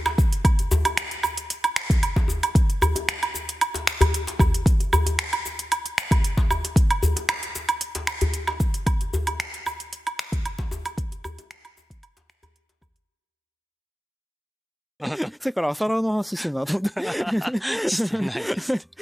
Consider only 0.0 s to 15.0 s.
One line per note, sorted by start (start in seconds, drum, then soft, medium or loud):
0.06 djembe slap medium
0.06 cabasa soft
0.06 low woodblock medium
0.18 kick loud
0.18 cabasa medium
0.33 closed hi-hat soft
0.33 cabasa soft
0.45 kick loud
0.45 closed hi-hat medium
0.45 cabasa soft
0.45 low woodblock medium
0.59 closed hi-hat soft
0.59 djembe tone soft
0.59 cabasa soft
0.71 djembe slap soft
0.71 djembe bass medium
0.71 cabasa medium
0.85 closed hi-hat soft
0.85 djembe tone medium
0.85 cabasa soft
0.85 low woodblock medium
0.97 finger snap medium
0.97 closed hi-hat medium
0.97 cabasa soft
1.11 closed hi-hat soft
1.11 cabasa soft
1.23 djembe slap soft
1.23 cabasa medium
1.23 low woodblock medium
1.37 closed hi-hat soft
1.37 cabasa soft
1.50 closed hi-hat medium
1.50 cabasa medium
1.64 closed hi-hat soft
1.64 cabasa soft
1.64 low woodblock medium
1.76 finger snap medium
1.76 cabasa medium
1.90 kick loud
1.90 closed hi-hat soft
1.90 djembe tone medium
1.90 cabasa soft
2.03 closed hi-hat medium
2.03 cabasa soft
2.03 low woodblock medium
2.16 kick medium
2.16 djembe slap medium
2.16 cabasa soft
2.28 djembe tone medium
2.28 cabasa medium
2.43 closed hi-hat soft
2.43 djembe slap soft
2.43 cabasa soft
2.43 low woodblock medium
2.55 kick loud
2.55 closed hi-hat soft
2.55 cabasa soft
2.70 closed hi-hat soft
2.70 cabasa soft
2.82 djembe slap soft
2.82 djembe bass medium
2.82 cabasa medium
2.82 low woodblock medium
2.96 closed hi-hat soft
2.96 djembe tone medium
2.96 cabasa soft
3.09 finger snap medium
3.09 closed hi-hat medium
3.09 cabasa medium
3.23 closed hi-hat soft
3.23 cabasa soft
3.23 low woodblock medium
3.34 djembe slap soft
3.34 cabasa medium
3.49 closed hi-hat soft
3.49 cabasa soft
3.61 closed hi-hat medium
3.61 cabasa soft
3.61 low woodblock medium
3.74 closed hi-hat soft
3.74 djembe slap medium
3.74 cabasa soft
3.87 finger snap medium
3.87 cabasa medium
4.01 closed hi-hat soft
4.01 djembe tone medium
4.01 djembe bass medium
4.01 cabasa soft
4.01 low woodblock medium
4.14 closed hi-hat medium
4.14 cabasa soft
4.27 closed hi-hat soft
4.27 djembe slap medium
4.27 cabasa soft
4.39 kick loud
4.39 djembe bass medium
4.39 cabasa medium
4.39 low woodblock medium
4.54 closed hi-hat soft
4.54 cabasa soft
4.66 kick loud
4.66 closed hi-hat soft
4.66 cabasa soft
4.80 closed hi-hat soft
4.80 djembe tone soft
4.80 cabasa soft
4.93 djembe slap soft
4.93 djembe bass medium
4.93 cabasa medium
4.93 low woodblock medium
5.06 closed hi-hat soft
5.06 djembe tone medium
5.06 cabasa soft
5.19 finger snap medium
5.19 closed hi-hat medium
5.19 cabasa soft
5.33 closed hi-hat soft
5.33 cabasa soft
5.33 low woodblock medium
5.45 djembe slap soft
5.45 cabasa medium
5.59 closed hi-hat soft
5.59 cabasa soft
5.72 closed hi-hat medium
5.72 cabasa soft
5.72 low woodblock medium
5.86 closed hi-hat soft
5.86 cabasa soft
5.98 finger snap medium
5.98 cabasa medium
6.11 kick loud
6.11 closed hi-hat soft
6.11 djembe tone medium
6.11 cabasa soft
6.11 low woodblock medium
6.24 closed hi-hat medium
6.24 cabasa soft
6.37 kick medium
6.37 djembe slap medium
6.37 cabasa soft
6.50 djembe tone medium
6.50 cabasa medium
6.50 low woodblock medium
6.64 closed hi-hat soft
6.64 djembe slap soft
6.64 cabasa soft
6.76 kick loud
6.76 closed hi-hat medium
6.76 cabasa soft
6.91 closed hi-hat soft
6.91 cabasa soft
6.91 low woodblock medium
7.03 djembe slap soft
7.03 djembe bass medium
7.03 cabasa medium
7.16 closed hi-hat soft
7.16 djembe tone medium
7.16 cabasa soft
7.29 finger snap medium
7.29 closed hi-hat medium
7.29 cabasa soft
7.29 low woodblock medium
7.43 closed hi-hat soft
7.43 cabasa soft
7.55 djembe slap soft
7.55 cabasa medium
7.69 closed hi-hat soft
7.69 cabasa soft
7.69 low woodblock medium
7.81 closed hi-hat medium
7.81 cabasa soft
7.95 closed hi-hat soft
7.95 djembe slap medium
7.95 cabasa soft
8.07 finger snap medium
8.07 cabasa medium
8.07 low woodblock medium
8.21 closed hi-hat soft
8.21 djembe tone medium
8.21 djembe bass medium
8.21 cabasa soft
8.34 closed hi-hat medium
8.34 cabasa soft
8.47 djembe slap medium
8.47 cabasa soft
8.47 low woodblock medium
8.60 kick loud
8.60 cabasa medium
8.74 closed hi-hat soft
8.74 cabasa soft
8.86 kick loud
8.86 closed hi-hat medium
8.86 cabasa soft
8.86 low woodblock medium
9.01 closed hi-hat soft
9.01 djembe tone soft
9.01 cabasa soft
9.13 djembe slap soft
9.13 djembe bass medium
9.13 cabasa medium
9.27 closed hi-hat soft
9.27 djembe tone medium
9.27 cabasa soft
9.27 low woodblock medium
9.40 finger snap medium
9.40 closed hi-hat medium
9.40 cabasa soft
9.54 closed hi-hat soft
9.54 cabasa soft
9.66 djembe slap soft
9.66 cabasa medium
9.66 low woodblock medium
9.80 closed hi-hat soft
9.80 cabasa soft
9.93 closed hi-hat medium
9.93 cabasa soft
10.07 closed hi-hat soft
10.07 cabasa soft
10.07 low woodblock medium
10.19 finger snap medium
10.19 cabasa medium
10.32 kick loud
10.32 closed hi-hat medium
10.32 djembe tone medium
10.32 cabasa soft
10.45 closed hi-hat medium
10.45 cabasa soft
10.45 low woodblock medium
10.59 kick medium
10.59 djembe slap medium
10.59 cabasa soft
10.71 djembe tone medium
10.71 cabasa medium
10.85 closed hi-hat soft
10.85 djembe slap soft
10.85 cabasa soft
10.85 low woodblock medium
10.98 kick loud
10.98 closed hi-hat medium
10.98 cabasa soft
11.12 closed hi-hat soft
11.12 djembe tone soft
11.12 cabasa soft
11.24 djembe slap soft
11.24 djembe bass medium
11.24 cabasa medium
11.24 low woodblock medium
11.39 closed hi-hat soft
11.39 djembe tone medium
11.39 cabasa soft
11.51 finger snap medium
11.51 closed hi-hat medium
11.51 cabasa soft
11.65 closed hi-hat soft
11.65 cabasa soft
11.65 low woodblock medium
11.77 djembe slap soft
11.77 cabasa medium
11.90 kick medium
11.90 closed hi-hat medium
11.90 cabasa soft
12.03 closed hi-hat medium
12.03 cabasa soft
12.03 low woodblock medium
12.17 closed hi-hat soft
12.17 djembe slap medium
12.17 cabasa soft
12.29 finger snap medium
12.29 djembe slap soft
12.29 cabasa medium
12.43 closed hi-hat medium
12.43 djembe tone medium
12.43 djembe bass medium
12.43 cabasa soft
12.43 low woodblock medium
12.56 closed hi-hat medium
12.56 cabasa soft
12.69 closed hi-hat soft
12.69 djembe slap medium
12.69 cabasa soft
12.81 kick loud
12.81 djembe bass medium
12.81 cabasa medium
12.81 low woodblock medium
12.96 closed hi-hat soft
12.96 cabasa soft